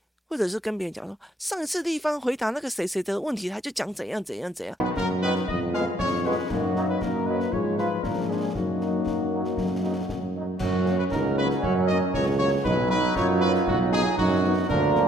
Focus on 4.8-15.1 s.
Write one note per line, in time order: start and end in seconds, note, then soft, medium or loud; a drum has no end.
4.84 4.90 B4 loud
4.97 5.39 F#2 medium
4.97 5.08 A#4 loud
4.97 concert bass drum medium
4.97 snare medium
5.22 5.32 D#3 medium
5.22 5.32 F#3 medium
5.22 5.32 B3 medium
5.22 5.32 D#4 medium
5.22 5.34 B4 loud
5.35 snare medium
5.48 5.91 F2 loud
5.48 5.60 D#5 loud
5.48 concert bass drum medium
5.74 5.83 G#3 medium
5.74 5.83 B3 medium
5.74 5.83 F4 medium
5.74 5.85 F5 loud
5.74 snare medium
5.99 6.42 F2 medium
5.99 6.23 C#5 loud
5.99 concert bass drum medium
5.99 snare medium
6.25 6.34 G#3 medium
6.25 6.34 B3 medium
6.25 6.34 F4 medium
6.25 6.51 B4 loud
6.50 6.96 F#2 medium
6.50 6.98 F#3 medium
6.50 6.98 A#3 medium
6.50 6.98 D#4 medium
6.50 6.89 F#4 loud
6.50 concert bass drum medium
6.50 crash soft
6.76 6.85 F#3 medium
6.76 6.85 D#4 medium
6.76 snare medium
6.89 7.01 B4 medium
7.01 7.47 F#2 medium
7.01 7.49 F#3 medium
7.01 7.49 A#3 medium
7.01 7.49 D#4 medium
7.01 7.27 A#4 medium
7.01 concert bass drum medium
7.01 snare medium
7.27 7.36 F#3 medium
7.27 7.36 D#4 medium
7.27 7.53 B4 loud
7.40 snare medium
7.52 7.98 G#2 medium
7.52 8.03 F3 medium
7.52 8.00 G#3 medium
7.52 7.78 F4 medium
7.52 7.79 C#5 medium
7.52 concert bass drum medium
7.78 7.87 F3 medium
7.78 8.04 D#4 medium
7.78 7.87 F4 medium
7.78 8.02 B4 medium
7.78 snare soft
8.04 8.49 G#2 medium
8.04 8.52 F3 medium
8.04 8.55 A#3 medium
8.04 8.55 D4 medium
8.04 8.30 A#4 medium
8.04 concert bass drum medium
8.04 snare medium
8.29 8.39 F3 medium
8.29 8.39 D4 medium
8.29 8.55 G#4 medium
8.55 9.00 F#2 medium
8.55 10.35 F#3 medium
8.55 10.31 A#3 medium
8.55 10.31 D#4 medium
8.55 10.31 F#4 medium
8.55 concert bass drum medium
8.81 8.90 F#3 medium
8.81 8.90 D#4 medium
8.81 snare soft
9.06 9.52 F#2 medium
9.06 concert bass drum medium
9.06 snare medium
9.33 9.42 F#3 medium
9.33 9.42 D#4 medium
9.45 snare medium
9.57 10.03 F#2 medium
9.57 concert bass drum medium
9.57 snare medium
9.84 9.93 F#3 medium
9.84 9.93 D#4 medium
10.09 10.54 F#2 medium
10.09 concert bass drum medium
10.09 snare medium
10.35 10.44 F#3 medium
10.35 10.44 D#4 medium
10.60 11.03 F#2 loud
10.60 12.62 F#3 loud
10.60 11.08 C#4 loud
10.60 12.62 C#4 loud
10.60 10.96 F#4 loud
10.60 concert bass drum medium
10.60 crash medium
10.86 10.95 F#3 medium
10.86 10.95 A#3 medium
10.86 10.95 C#4 medium
10.86 snare medium
10.99 11.05 B4 loud
11.11 11.54 C#2 medium
11.11 11.64 D#4 loud
11.11 11.35 A#4 loud
11.11 concert bass drum medium
11.11 snare medium
11.37 11.47 F#3 medium
11.37 11.47 A#3 medium
11.37 11.47 C#4 medium
11.37 11.49 B4 loud
11.50 snare medium
11.62 12.01 F#2 loud
11.62 12.64 C#4 loud
11.62 11.74 C#5 loud
11.62 concert bass drum medium
11.88 11.98 F#3 medium
11.88 11.98 A#3 medium
11.88 11.98 C#4 medium
11.88 11.99 D#5 loud
11.88 snare medium
12.14 12.57 C#2 loud
12.14 12.25 C#5 loud
12.14 concert bass drum medium
12.14 snare medium
12.39 12.49 F#3 medium
12.39 12.49 A#3 medium
12.39 12.49 C#4 medium
12.39 12.51 C#5 loud
12.64 13.08 B1 loud
12.64 14.66 F#3 loud
12.64 13.13 D#4 loud
12.64 14.67 D#4 loud
12.64 12.89 B4 loud
12.64 concert bass drum medium
12.64 crash soft
12.90 13.00 F#3 medium
12.90 13.00 B3 medium
12.90 13.00 D#4 medium
12.90 13.14 B4 loud
12.90 snare medium
13.16 13.59 F#2 loud
13.16 14.15 F4 loud
13.16 13.28 C#5 loud
13.16 concert bass drum medium
13.16 snare medium
13.41 13.51 F#3 medium
13.41 13.51 B3 medium
13.41 13.51 D#4 medium
13.41 13.53 B4 loud
13.54 snare medium
13.67 14.10 B1 loud
13.67 13.79 F#4 loud
13.67 concert bass drum medium
13.93 14.03 F#3 medium
13.93 14.02 B3 medium
13.93 14.03 D#4 medium
13.93 14.17 G#4 loud
13.93 snare medium
14.18 14.62 F#2 loud
14.18 14.66 D#4 loud
14.18 14.66 F#4 loud
14.18 concert bass drum medium
14.18 snare medium
14.44 14.54 F#3 medium
14.44 14.54 B3 medium
14.44 14.54 D#4 medium
14.69 15.07 D2 loud
14.69 15.07 F3 loud
14.69 15.07 A#3 loud
14.69 15.07 D4 loud
14.69 15.05 A#4 loud
14.69 concert bass drum medium
14.69 crash soft
14.95 15.05 F3 medium
14.95 15.05 A#3 medium
14.95 15.05 F4 medium
14.95 snare medium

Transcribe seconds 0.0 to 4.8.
或者是跟别人讲说，上一次地方回答那个谁谁的问题，他就讲怎样怎样怎样。